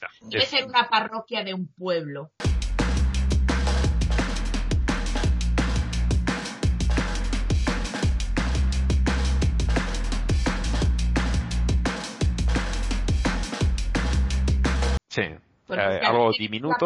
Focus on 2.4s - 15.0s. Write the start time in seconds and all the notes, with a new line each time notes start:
2.44 F1, kick, closed hi-hat
2.62 closed hi-hat
2.79 C2, snare, closed hi-hat
2.88 snare
2.97 kick, closed hi-hat
3.14 closed hi-hat
3.30 kick, closed hi-hat
3.49 snare, closed hi-hat
3.58 snare
3.67 snare, closed hi-hat, open hi-hat
3.76 snare
3.84 A1, kick, closed hi-hat
4.01 kick, closed hi-hat
4.10 snare
4.19 E1, snare, closed hi-hat
4.28 snare
4.36 closed hi-hat
4.45 closed hi-hat
4.54 snare, closed hi-hat
4.71 kick, closed hi-hat
4.88 E1, snare, closed hi-hat
4.98 snare
5.06 closed hi-hat, open hi-hat
5.15 snare
5.23 A#1, kick, closed hi-hat
5.41 closed hi-hat
5.58 snare, closed hi-hat
5.68 snare
5.76 kick, closed hi-hat
5.93 closed hi-hat
6.11 kick, closed hi-hat
6.28 snare, closed hi-hat
6.37 snare
6.45 closed hi-hat, open hi-hat
6.63 A#1, kick, closed hi-hat
6.80 kick, closed hi-hat
6.90 snare
6.97 F1, snare, closed hi-hat
7.06 snare
7.15 closed hi-hat
7.24 closed hi-hat
7.33 snare, closed hi-hat
7.50 kick, closed hi-hat, open hi-hat
7.67 snare, closed hi-hat
7.77 snare
7.84 closed hi-hat, open hi-hat
7.94 snare
8.03 F1, kick, closed hi-hat
8.20 closed hi-hat
8.37 C2, snare, closed hi-hat
8.46 snare
8.55 kick, closed hi-hat
8.72 closed hi-hat
8.90 kick, closed hi-hat
9.07 snare, closed hi-hat
9.16 snare
9.25 closed hi-hat, open hi-hat
9.42 A1, kick, closed hi-hat
9.60 kick, closed hi-hat
9.69 snare
9.76 E1, snare, closed hi-hat
9.86 snare
9.94 closed hi-hat
10.04 closed hi-hat
10.12 snare, closed hi-hat
10.29 kick, closed hi-hat, open hi-hat
10.46 snare, closed hi-hat
10.56 snare
10.64 A1, closed hi-hat, open hi-hat
10.73 snare
10.82 A#1, kick, closed hi-hat
10.99 closed hi-hat
11.16 snare, closed hi-hat
11.25 snare
11.34 kick, closed hi-hat
11.51 closed hi-hat
11.69 kick, closed hi-hat
11.86 snare, closed hi-hat
11.95 snare
12.04 closed hi-hat, open hi-hat
12.21 A#1, kick, closed hi-hat
12.38 kick, closed hi-hat
12.48 snare
12.56 F1, snare, closed hi-hat
12.65 snare
12.73 closed hi-hat
12.83 closed hi-hat
12.91 snare, closed hi-hat
13.08 kick, closed hi-hat, open hi-hat
13.25 snare, closed hi-hat
13.35 snare
13.43 closed hi-hat, open hi-hat
13.52 snare
13.61 F1, kick, closed hi-hat
13.78 closed hi-hat
13.95 C2, snare, closed hi-hat
14.05 snare
14.13 kick, closed hi-hat
14.30 closed hi-hat
14.48 kick, closed hi-hat
14.65 snare, closed hi-hat
14.74 snare
14.82 snare, closed hi-hat, open hi-hat
14.92 snare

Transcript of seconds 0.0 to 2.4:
Debe Es- ser una parroquia de un pueblo.